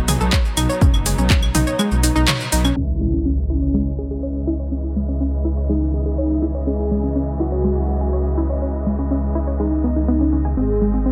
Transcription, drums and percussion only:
0, 0, Header, 1, 2, 480
1, 0, Start_track
1, 0, Key_signature, 4, "minor"
1, 0, Tempo, 487805
1, 802, Time_signature, 4, 2, 24, 8
1, 10937, End_track
2, 0, Start_track
2, 0, Title_t, "Drums"
2, 81, Note_on_c, 9, 45, 93
2, 81, Note_on_c, 9, 46, 102
2, 81, Note_on_c, 9, 75, 52
2, 81, Note_on_c, 9, 82, 79
2, 180, Note_off_c, 9, 45, 0
2, 180, Note_off_c, 9, 46, 0
2, 180, Note_off_c, 9, 75, 0
2, 180, Note_off_c, 9, 82, 0
2, 202, Note_on_c, 9, 82, 36
2, 301, Note_off_c, 9, 82, 0
2, 321, Note_on_c, 9, 39, 102
2, 321, Note_on_c, 9, 82, 46
2, 322, Note_on_c, 9, 36, 112
2, 420, Note_off_c, 9, 36, 0
2, 420, Note_off_c, 9, 39, 0
2, 420, Note_off_c, 9, 82, 0
2, 443, Note_on_c, 9, 82, 23
2, 541, Note_off_c, 9, 82, 0
2, 562, Note_on_c, 9, 46, 88
2, 562, Note_on_c, 9, 75, 78
2, 562, Note_on_c, 9, 82, 81
2, 660, Note_off_c, 9, 46, 0
2, 660, Note_off_c, 9, 75, 0
2, 660, Note_off_c, 9, 82, 0
2, 683, Note_on_c, 9, 82, 36
2, 781, Note_off_c, 9, 82, 0
2, 802, Note_on_c, 9, 36, 112
2, 803, Note_on_c, 9, 45, 90
2, 803, Note_on_c, 9, 82, 48
2, 900, Note_off_c, 9, 36, 0
2, 901, Note_off_c, 9, 45, 0
2, 901, Note_off_c, 9, 82, 0
2, 923, Note_on_c, 9, 75, 51
2, 923, Note_on_c, 9, 82, 23
2, 1022, Note_off_c, 9, 75, 0
2, 1022, Note_off_c, 9, 82, 0
2, 1042, Note_on_c, 9, 46, 104
2, 1042, Note_on_c, 9, 82, 84
2, 1140, Note_off_c, 9, 46, 0
2, 1140, Note_off_c, 9, 82, 0
2, 1163, Note_on_c, 9, 82, 35
2, 1261, Note_off_c, 9, 82, 0
2, 1282, Note_on_c, 9, 36, 115
2, 1282, Note_on_c, 9, 39, 107
2, 1282, Note_on_c, 9, 82, 48
2, 1380, Note_off_c, 9, 36, 0
2, 1380, Note_off_c, 9, 39, 0
2, 1380, Note_off_c, 9, 82, 0
2, 1403, Note_on_c, 9, 75, 78
2, 1403, Note_on_c, 9, 82, 23
2, 1501, Note_off_c, 9, 75, 0
2, 1501, Note_off_c, 9, 82, 0
2, 1522, Note_on_c, 9, 45, 91
2, 1522, Note_on_c, 9, 46, 87
2, 1522, Note_on_c, 9, 82, 83
2, 1621, Note_off_c, 9, 45, 0
2, 1621, Note_off_c, 9, 46, 0
2, 1621, Note_off_c, 9, 82, 0
2, 1643, Note_on_c, 9, 82, 36
2, 1741, Note_off_c, 9, 82, 0
2, 1762, Note_on_c, 9, 75, 49
2, 1762, Note_on_c, 9, 82, 48
2, 1860, Note_off_c, 9, 75, 0
2, 1860, Note_off_c, 9, 82, 0
2, 1883, Note_on_c, 9, 82, 23
2, 1981, Note_off_c, 9, 82, 0
2, 2002, Note_on_c, 9, 46, 101
2, 2002, Note_on_c, 9, 82, 80
2, 2101, Note_off_c, 9, 46, 0
2, 2101, Note_off_c, 9, 82, 0
2, 2123, Note_on_c, 9, 82, 35
2, 2221, Note_off_c, 9, 82, 0
2, 2243, Note_on_c, 9, 39, 106
2, 2243, Note_on_c, 9, 45, 92
2, 2243, Note_on_c, 9, 75, 74
2, 2243, Note_on_c, 9, 82, 47
2, 2341, Note_off_c, 9, 39, 0
2, 2341, Note_off_c, 9, 45, 0
2, 2341, Note_off_c, 9, 75, 0
2, 2341, Note_off_c, 9, 82, 0
2, 2364, Note_on_c, 9, 82, 24
2, 2462, Note_off_c, 9, 82, 0
2, 2483, Note_on_c, 9, 46, 90
2, 2483, Note_on_c, 9, 82, 84
2, 2581, Note_off_c, 9, 46, 0
2, 2581, Note_off_c, 9, 82, 0
2, 2603, Note_on_c, 9, 75, 53
2, 2603, Note_on_c, 9, 82, 37
2, 2702, Note_off_c, 9, 75, 0
2, 2702, Note_off_c, 9, 82, 0
2, 10937, End_track
0, 0, End_of_file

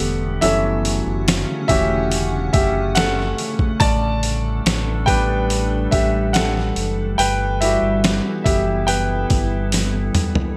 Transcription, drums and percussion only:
0, 0, Header, 1, 2, 480
1, 0, Start_track
1, 0, Tempo, 845070
1, 243, Time_signature, 4, 2, 24, 8
1, 5998, End_track
2, 0, Start_track
2, 0, Title_t, "Drums"
2, 1, Note_on_c, 9, 46, 66
2, 58, Note_off_c, 9, 46, 0
2, 239, Note_on_c, 9, 46, 102
2, 296, Note_off_c, 9, 46, 0
2, 483, Note_on_c, 9, 46, 80
2, 540, Note_off_c, 9, 46, 0
2, 726, Note_on_c, 9, 46, 99
2, 729, Note_on_c, 9, 38, 100
2, 783, Note_off_c, 9, 46, 0
2, 786, Note_off_c, 9, 38, 0
2, 961, Note_on_c, 9, 36, 93
2, 962, Note_on_c, 9, 46, 79
2, 1018, Note_off_c, 9, 36, 0
2, 1019, Note_off_c, 9, 46, 0
2, 1201, Note_on_c, 9, 46, 98
2, 1258, Note_off_c, 9, 46, 0
2, 1440, Note_on_c, 9, 46, 64
2, 1443, Note_on_c, 9, 36, 89
2, 1497, Note_off_c, 9, 46, 0
2, 1499, Note_off_c, 9, 36, 0
2, 1678, Note_on_c, 9, 46, 104
2, 1689, Note_on_c, 9, 38, 112
2, 1735, Note_off_c, 9, 46, 0
2, 1745, Note_off_c, 9, 38, 0
2, 1812, Note_on_c, 9, 38, 36
2, 1869, Note_off_c, 9, 38, 0
2, 1923, Note_on_c, 9, 46, 70
2, 1979, Note_off_c, 9, 46, 0
2, 2040, Note_on_c, 9, 36, 82
2, 2097, Note_off_c, 9, 36, 0
2, 2161, Note_on_c, 9, 36, 127
2, 2161, Note_on_c, 9, 46, 108
2, 2218, Note_off_c, 9, 36, 0
2, 2218, Note_off_c, 9, 46, 0
2, 2402, Note_on_c, 9, 46, 81
2, 2459, Note_off_c, 9, 46, 0
2, 2647, Note_on_c, 9, 46, 98
2, 2651, Note_on_c, 9, 38, 106
2, 2704, Note_off_c, 9, 46, 0
2, 2708, Note_off_c, 9, 38, 0
2, 2882, Note_on_c, 9, 36, 96
2, 2885, Note_on_c, 9, 46, 78
2, 2939, Note_off_c, 9, 36, 0
2, 2941, Note_off_c, 9, 46, 0
2, 3125, Note_on_c, 9, 46, 95
2, 3182, Note_off_c, 9, 46, 0
2, 3364, Note_on_c, 9, 46, 66
2, 3366, Note_on_c, 9, 36, 93
2, 3421, Note_off_c, 9, 46, 0
2, 3422, Note_off_c, 9, 36, 0
2, 3602, Note_on_c, 9, 46, 106
2, 3612, Note_on_c, 9, 38, 119
2, 3658, Note_off_c, 9, 46, 0
2, 3669, Note_off_c, 9, 38, 0
2, 3733, Note_on_c, 9, 38, 35
2, 3790, Note_off_c, 9, 38, 0
2, 3841, Note_on_c, 9, 46, 68
2, 3898, Note_off_c, 9, 46, 0
2, 4084, Note_on_c, 9, 46, 110
2, 4141, Note_off_c, 9, 46, 0
2, 4326, Note_on_c, 9, 46, 82
2, 4383, Note_off_c, 9, 46, 0
2, 4566, Note_on_c, 9, 46, 87
2, 4570, Note_on_c, 9, 38, 105
2, 4623, Note_off_c, 9, 46, 0
2, 4626, Note_off_c, 9, 38, 0
2, 4803, Note_on_c, 9, 36, 95
2, 4806, Note_on_c, 9, 46, 75
2, 4860, Note_off_c, 9, 36, 0
2, 4863, Note_off_c, 9, 46, 0
2, 5043, Note_on_c, 9, 46, 98
2, 5100, Note_off_c, 9, 46, 0
2, 5282, Note_on_c, 9, 46, 62
2, 5285, Note_on_c, 9, 36, 87
2, 5339, Note_off_c, 9, 46, 0
2, 5342, Note_off_c, 9, 36, 0
2, 5522, Note_on_c, 9, 46, 112
2, 5532, Note_on_c, 9, 38, 64
2, 5579, Note_off_c, 9, 46, 0
2, 5589, Note_off_c, 9, 38, 0
2, 5763, Note_on_c, 9, 45, 102
2, 5763, Note_on_c, 9, 46, 69
2, 5820, Note_off_c, 9, 45, 0
2, 5820, Note_off_c, 9, 46, 0
2, 5881, Note_on_c, 9, 43, 98
2, 5938, Note_off_c, 9, 43, 0
2, 5998, End_track
0, 0, End_of_file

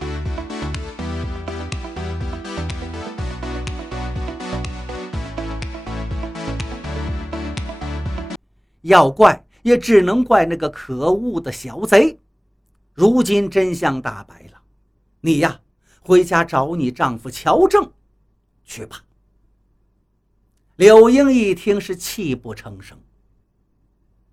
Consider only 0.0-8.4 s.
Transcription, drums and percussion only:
0, 0, Header, 1, 2, 480
1, 0, Start_track
1, 0, Tempo, 487805
1, 1211, Time_signature, 4, 2, 24, 8
1, 8222, End_track
2, 0, Start_track
2, 0, Title_t, "Drums"
2, 251, Note_on_c, 9, 36, 113
2, 349, Note_off_c, 9, 36, 0
2, 731, Note_on_c, 9, 36, 101
2, 733, Note_on_c, 9, 26, 111
2, 830, Note_off_c, 9, 36, 0
2, 831, Note_off_c, 9, 26, 0
2, 1212, Note_on_c, 9, 36, 98
2, 1311, Note_off_c, 9, 36, 0
2, 1692, Note_on_c, 9, 36, 118
2, 1694, Note_on_c, 9, 26, 110
2, 1790, Note_off_c, 9, 36, 0
2, 1793, Note_off_c, 9, 26, 0
2, 2172, Note_on_c, 9, 36, 111
2, 2271, Note_off_c, 9, 36, 0
2, 2652, Note_on_c, 9, 36, 105
2, 2654, Note_on_c, 9, 26, 114
2, 2750, Note_off_c, 9, 36, 0
2, 2752, Note_off_c, 9, 26, 0
2, 3132, Note_on_c, 9, 36, 102
2, 3230, Note_off_c, 9, 36, 0
2, 3611, Note_on_c, 9, 36, 115
2, 3612, Note_on_c, 9, 26, 112
2, 3709, Note_off_c, 9, 36, 0
2, 3711, Note_off_c, 9, 26, 0
2, 4090, Note_on_c, 9, 36, 107
2, 4189, Note_off_c, 9, 36, 0
2, 4571, Note_on_c, 9, 26, 115
2, 4571, Note_on_c, 9, 36, 106
2, 4669, Note_off_c, 9, 36, 0
2, 4670, Note_off_c, 9, 26, 0
2, 5051, Note_on_c, 9, 36, 104
2, 5150, Note_off_c, 9, 36, 0
2, 5530, Note_on_c, 9, 36, 121
2, 5533, Note_on_c, 9, 26, 111
2, 5629, Note_off_c, 9, 36, 0
2, 5631, Note_off_c, 9, 26, 0
2, 6010, Note_on_c, 9, 36, 113
2, 6109, Note_off_c, 9, 36, 0
2, 6490, Note_on_c, 9, 36, 105
2, 6493, Note_on_c, 9, 26, 111
2, 6588, Note_off_c, 9, 36, 0
2, 6591, Note_off_c, 9, 26, 0
2, 6970, Note_on_c, 9, 36, 99
2, 7068, Note_off_c, 9, 36, 0
2, 7448, Note_on_c, 9, 36, 118
2, 7451, Note_on_c, 9, 26, 112
2, 7547, Note_off_c, 9, 36, 0
2, 7549, Note_off_c, 9, 26, 0
2, 7928, Note_on_c, 9, 36, 115
2, 8026, Note_off_c, 9, 36, 0
2, 8222, End_track
0, 0, End_of_file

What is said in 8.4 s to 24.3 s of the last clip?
要怪。”也只能怪那个可恶的小贼。如今真相大白了，你呀，回家找你丈夫乔正去吧。柳英一听是泣不成声，